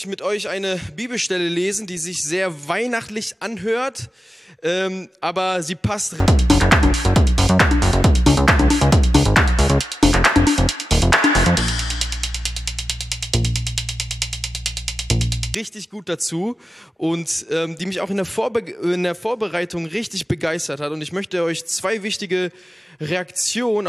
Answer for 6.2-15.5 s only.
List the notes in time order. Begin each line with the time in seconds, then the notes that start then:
6.28 kick, closed hi-hat
6.39 closed hi-hat
6.50 F#1, open hi-hat, high conga
6.61 F#1, clap, closed hi-hat
6.72 kick, clap, closed hi-hat
6.83 F#1, closed hi-hat, high conga
6.94 open hi-hat
7.05 F#1, closed hi-hat
7.16 kick, closed hi-hat
7.27 closed hi-hat
7.38 F#1, open hi-hat
7.49 F#2, closed hi-hat
7.60 kick, clap, closed hi-hat
7.71 closed hi-hat, high conga
7.82 F#1, open hi-hat
7.93 F#1, closed hi-hat
8.04 kick, closed hi-hat
8.15 closed hi-hat
8.26 C#2, open hi-hat, high conga
8.37 C#2, closed hi-hat
8.48 kick, clap, closed hi-hat
8.59 C#2, closed hi-hat, high conga
8.70 open hi-hat, high conga
8.81 C#2, closed hi-hat
8.92 kick, closed hi-hat
9.03 closed hi-hat
9.14 C#2, open hi-hat, high conga
9.25 G#1, closed hi-hat
9.36 kick, clap, closed hi-hat
9.48 closed hi-hat
9.58 C#2, open hi-hat
9.69 C#2, closed hi-hat
9.81 closed hi-hat
9.92 closed hi-hat
10.03 F1, open hi-hat, high conga
10.14 F1, clap, closed hi-hat
10.25 clap, closed hi-hat
10.36 F1, closed hi-hat, high conga
10.47 open hi-hat, high conga
10.58 F1, closed hi-hat
10.69 closed hi-hat
10.80 closed hi-hat
10.91 D#1, open hi-hat
11.02 F1, closed hi-hat
11.13 clap, closed hi-hat
11.24 closed hi-hat, high conga
11.35 F1, open hi-hat
11.46 F2, closed hi-hat
11.57 A#1, closed hi-hat, crash
11.68 closed hi-hat
11.79 closed hi-hat
11.90 closed hi-hat
12.01 closed hi-hat
12.12 closed hi-hat
12.23 closed hi-hat
12.34 closed hi-hat
12.45 closed hi-hat
12.56 closed hi-hat
12.67 closed hi-hat
12.79 closed hi-hat
12.90 closed hi-hat
13.01 closed hi-hat
13.12 closed hi-hat
13.23 closed hi-hat
13.34 A#1, closed hi-hat
13.45 closed hi-hat
13.56 closed hi-hat
13.67 closed hi-hat
13.78 closed hi-hat
13.89 closed hi-hat
14.00 closed hi-hat
14.11 closed hi-hat
14.22 closed hi-hat
14.33 closed hi-hat
14.44 closed hi-hat
14.55 closed hi-hat
14.66 closed hi-hat
14.77 closed hi-hat
14.88 closed hi-hat
14.99 closed hi-hat
15.10 A#1, closed hi-hat
15.21 closed hi-hat
15.32 closed hi-hat
15.43 closed hi-hat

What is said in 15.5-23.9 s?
richtig gut dazu und ähm, die mich auch in der, in der Vorbereitung richtig begeistert hat. Und ich möchte euch zwei wichtige Reaktionen